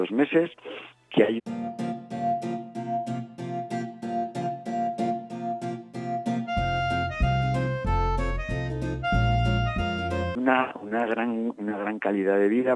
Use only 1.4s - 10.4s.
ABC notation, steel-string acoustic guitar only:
X:1
M:4/4
L:1/8
Q:"Swing" 1/4=188
K:Fm
V:1 name="Steel-string acoustic guitar"
[G,,D,F,B,FG] z [G,,D,F,B,FG] z [G,,D,F,B,FG] z [G,,D,F,B,FG] z | [C,F,B,FG] z [C,F,B,FG] z [C,F,B,FG] z [C,F,B,FG] z | [G,,D,F,B,FG] z [G,,D,F,B,FG] z [G,,D,F,B,FG] z [G,,D,F,B,FG] z | [C,F,B,FG] z [C,F,B,FG] z [C,F,B,FG] z [C,F,B,FG] z |
[F,CEA] z [F,CEA] z [F,CEA] [CEA] [F,CEA] z | [F,CE=A] z [F,CEA] z [F,CEA] [CEA] [F,CEA] z | [F,A,DFB] z [F,A,DFB] z [F,A,DFB] [DFB] [F,A,DFB] z |]